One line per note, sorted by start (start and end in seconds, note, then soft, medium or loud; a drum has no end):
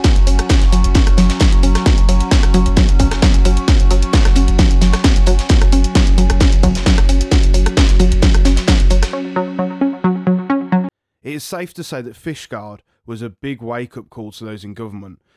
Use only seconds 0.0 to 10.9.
0.00 9.13 F#3 medium
0.00 9.13 C#4 medium
0.00 ride medium
0.04 0.11 F#3 medium
0.04 kick loud
0.04 snare loud
0.04 closed hi-hat medium
0.16 0.26 F#1 medium
0.16 closed hi-hat medium
0.27 0.39 F#1 loud
0.27 0.34 C#4 medium
0.27 open hi-hat loud
0.27 ride medium
0.39 cross-stick medium
0.39 closed hi-hat medium
0.49 0.54 F#3 loud
0.49 kick loud
0.49 snare loud
0.49 closed hi-hat medium
0.49 ride medium
0.61 0.72 F#1 medium
0.61 snare soft
0.61 closed hi-hat medium
0.72 0.84 F#1 loud
0.72 0.79 F#3 medium
0.72 open hi-hat loud
0.72 ride medium
0.84 0.95 F#1 medium
0.84 closed hi-hat medium
0.95 1.02 C#4 medium
0.95 kick loud
0.95 snare loud
0.95 closed hi-hat medium
0.95 ride medium
1.07 1.17 F#1 medium
1.07 cross-stick medium
1.07 closed hi-hat medium
1.17 1.30 F#1 loud
1.17 1.22 F#3 loud
1.17 snare medium
1.17 open hi-hat loud
1.17 ride medium
1.30 snare medium
1.30 closed hi-hat medium
1.40 1.47 F#3 medium
1.40 kick loud
1.40 snare loud
1.40 closed hi-hat medium
1.40 ride medium
1.52 1.63 F#1 medium
1.52 closed hi-hat medium
1.63 1.75 F#1 loud
1.63 1.70 C#4 medium
1.63 open hi-hat medium
1.63 ride medium
1.75 cross-stick medium
1.75 snare soft
1.75 closed hi-hat medium
1.86 1.90 F#3 loud
1.86 kick loud
1.86 snare loud
1.86 closed hi-hat medium
1.86 ride medium
1.98 2.08 F#1 medium
1.98 closed hi-hat medium
2.09 2.21 F#1 loud
2.09 2.16 F#3 medium
2.09 open hi-hat loud
2.09 ride medium
2.21 closed hi-hat medium
2.31 2.38 C#4 medium
2.31 kick loud
2.31 snare loud
2.31 closed hi-hat medium
2.31 ride medium
2.43 2.54 F#1 medium
2.43 cross-stick medium
2.43 closed hi-hat medium
2.43 ride soft
2.54 2.66 F#1 loud
2.54 2.58 F#3 loud
2.54 open hi-hat medium
2.54 ride medium
2.66 2.77 F#1 medium
2.66 closed hi-hat medium
2.77 2.84 F#3 medium
2.77 kick loud
2.77 snare loud
2.77 closed hi-hat medium
2.77 ride medium
2.88 2.99 F#1 medium
2.88 closed hi-hat medium
2.88 ride soft
2.99 3.11 F#1 loud
2.99 3.07 C#4 medium
2.99 kick medium
2.99 open hi-hat loud
2.99 ride medium
3.11 cross-stick medium
3.11 snare medium
3.11 closed hi-hat medium
3.22 3.27 F#3 loud
3.22 kick loud
3.22 snare loud
3.22 closed hi-hat medium
3.22 ride medium
3.34 3.45 F#1 medium
3.34 closed hi-hat medium
3.45 3.57 F#1 loud
3.45 3.52 F#3 medium
3.45 open hi-hat loud
3.45 ride medium
3.57 closed hi-hat soft
3.68 3.75 C#4 medium
3.68 kick loud
3.68 snare loud
3.68 closed hi-hat medium
3.68 ride medium
3.80 3.90 F#1 medium
3.80 closed hi-hat soft
3.91 4.02 F#1 loud
3.91 3.95 F#3 loud
3.91 open hi-hat loud
3.91 ride medium
4.03 closed hi-hat medium
4.13 4.20 F#3 medium
4.13 kick loud
4.13 snare loud
4.13 closed hi-hat medium
4.13 ride medium
4.25 4.36 F#1 medium
4.25 cross-stick loud
4.25 snare soft
4.25 closed hi-hat soft
4.35 4.48 F#1 loud
4.35 4.43 C#4 medium
4.35 open hi-hat medium
4.35 ride medium
4.48 4.59 F#1 medium
4.48 closed hi-hat soft
4.59 4.63 F#3 loud
4.59 kick loud
4.59 snare loud
4.59 closed hi-hat medium
4.59 ride medium
4.71 4.81 F#1 medium
4.71 closed hi-hat medium
4.81 4.93 F#1 loud
4.81 4.88 F#3 medium
4.81 snare medium
4.81 open hi-hat loud
4.81 ride medium
4.93 cross-stick loud
4.93 snare medium
4.93 closed hi-hat soft
5.04 5.11 C#4 medium
5.04 kick loud
5.04 snare loud
5.04 closed hi-hat medium
5.04 ride medium
5.16 5.26 F#1 medium
5.16 closed hi-hat soft
5.26 5.39 F#1 loud
5.26 5.31 F#3 loud
5.26 open hi-hat medium
5.26 ride medium
5.39 snare soft
5.39 closed hi-hat soft
5.49 5.57 F#3 medium
5.49 kick loud
5.49 snare loud
5.49 closed hi-hat medium
5.49 ride medium
5.62 5.72 F#1 medium
5.62 cross-stick medium
5.62 closed hi-hat soft
5.72 5.84 F#1 loud
5.72 5.79 C#4 medium
5.72 open hi-hat loud
5.72 ride medium
5.84 closed hi-hat medium
5.95 5.99 F#3 loud
5.95 kick loud
5.95 snare loud
5.95 closed hi-hat medium
5.95 ride medium
6.07 6.17 F#1 medium
6.07 closed hi-hat medium
6.07 ride soft
6.18 6.29 F#1 loud
6.18 6.25 F#3 medium
6.18 open hi-hat medium
6.18 ride medium
6.30 6.41 F#1 medium
6.30 cross-stick loud
6.30 closed hi-hat soft
6.40 6.47 C#4 medium
6.40 kick loud
6.40 snare loud
6.40 closed hi-hat medium
6.40 ride medium
6.52 6.63 F#1 medium
6.52 closed hi-hat medium
6.52 ride soft
6.63 6.75 F#1 loud
6.63 6.67 F#3 loud
6.63 kick medium
6.63 open hi-hat loud
6.63 ride medium
6.75 snare medium
6.75 closed hi-hat medium
6.86 6.93 F#3 medium
6.86 kick loud
6.86 snare loud
6.86 closed hi-hat medium
6.86 ride medium
6.98 7.08 F#1 medium
6.98 cross-stick loud
6.98 closed hi-hat medium
7.09 7.21 F#1 loud
7.09 7.16 C#4 medium
7.09 open hi-hat medium
7.09 ride medium
7.21 closed hi-hat medium
7.31 7.36 F#3 medium
7.31 kick loud
7.31 snare loud
7.31 closed hi-hat medium
7.31 ride medium
7.44 7.54 F#1 medium
7.44 closed hi-hat medium
7.54 7.66 F#1 loud
7.54 7.61 F#3 medium
7.54 open hi-hat loud
7.54 ride medium
7.66 cross-stick loud
7.66 closed hi-hat medium
7.77 7.84 C#4 medium
7.77 kick loud
7.77 snare loud
7.77 closed hi-hat medium
7.77 ride medium
7.89 7.99 F#1 medium
7.89 snare soft
7.89 closed hi-hat medium
7.99 8.11 F#1 loud
7.99 8.04 F#3 loud
7.99 open hi-hat medium
7.99 ride medium
8.12 8.22 F#1 medium
8.12 closed hi-hat medium
8.22 8.29 F#3 medium
8.22 kick loud
8.22 snare loud
8.22 closed hi-hat medium
8.22 ride medium
8.34 8.45 F#1 medium
8.34 cross-stick medium
8.34 closed hi-hat medium
8.45 8.57 F#1 loud
8.45 8.52 C#4 medium
8.45 snare medium
8.45 open hi-hat loud
8.45 ride medium
8.56 snare medium
8.56 closed hi-hat medium
8.68 8.72 F#3 loud
8.68 kick loud
8.68 snare loud
8.68 closed hi-hat medium
8.68 ride medium
8.80 8.90 F#1 medium
8.80 closed hi-hat medium
8.90 9.02 F#1 loud
8.90 8.97 F#3 medium
8.90 open hi-hat medium
8.90 ride medium
9.03 cross-stick medium
9.03 snare soft
9.03 closed hi-hat medium
9.13 9.20 C#4 medium
9.36 9.40 F#3 loud
9.59 9.66 F#3 medium
9.81 9.88 C#4 medium
10.04 10.08 F#3 loud
10.27 10.34 F#3 medium
10.50 10.56 C#4 medium
10.72 10.76 F#3 loud